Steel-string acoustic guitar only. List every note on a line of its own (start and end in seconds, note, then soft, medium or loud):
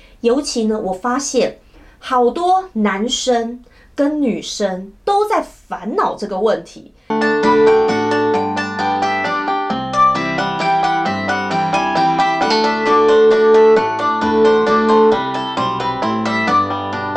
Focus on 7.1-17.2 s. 7.10 7.41 D3 medium
7.43 7.65 D3 medium
7.43 7.66 A3 medium
7.43 7.66 D4 loud
7.43 7.65 F#4 loud
7.66 7.88 D4 soft
7.66 7.88 F#4 medium
7.88 8.31 D3 medium
7.88 8.32 A3 loud
7.88 8.32 D4 medium
7.88 8.32 F#4 loud
8.34 9.20 G2 medium
8.79 9.01 G3 loud
8.79 9.01 B3 medium
8.79 9.02 D4 medium
8.79 9.01 G4 loud
9.02 9.24 D4 soft
9.02 9.23 G4 medium
9.25 9.47 G3 medium
9.25 9.47 B3 medium
9.25 9.47 D4 medium
9.25 9.46 G4 loud
9.48 9.70 D4 soft
9.48 9.69 G4 soft
9.70 10.56 C3 medium
10.14 10.37 E3 medium
10.14 10.37 G3 loud
10.14 10.38 C4 loud
10.14 10.36 E4 medium
10.38 10.59 C4 medium
10.38 10.59 E4 medium
10.59 11.03 E3 medium
10.59 11.03 G3 loud
10.59 11.03 C4 loud
10.59 11.03 E4 loud
11.06 11.92 G2 loud
11.51 11.73 E3 medium
11.51 11.73 G3 loud
11.51 11.73 C4 loud
11.51 11.72 E4 loud
11.73 11.95 C4 soft
11.73 11.95 E4 medium
11.95 12.18 E3 medium
11.95 12.18 G3 medium
11.95 12.18 C4 loud
11.95 12.17 E4 loud
12.18 12.41 C4 soft
12.18 12.40 E4 medium
12.42 12.84 D3 medium
12.85 13.29 D3 medium
12.85 13.29 A3 loud
12.85 13.30 D4 loud
12.85 13.30 F#4 loud
13.30 13.74 D3 medium
13.30 13.74 A3 medium
13.30 13.75 D4 medium
13.30 13.75 F#4 loud
13.76 14.63 A2 medium
14.21 14.44 D3 medium
14.21 14.44 A3 medium
14.21 14.44 D4 loud
14.21 14.44 F#4 loud
14.45 14.66 D4 soft
14.45 14.66 F#4 medium
14.66 15.10 D3 medium
14.66 15.10 A3 medium
14.66 15.10 D4 loud
14.66 15.11 F#4 loud
15.12 15.98 C3 loud
15.57 16.00 B2 medium
16.03 16.46 A2 medium
16.48 17.16 G2 loud
16.93 17.16 B2 medium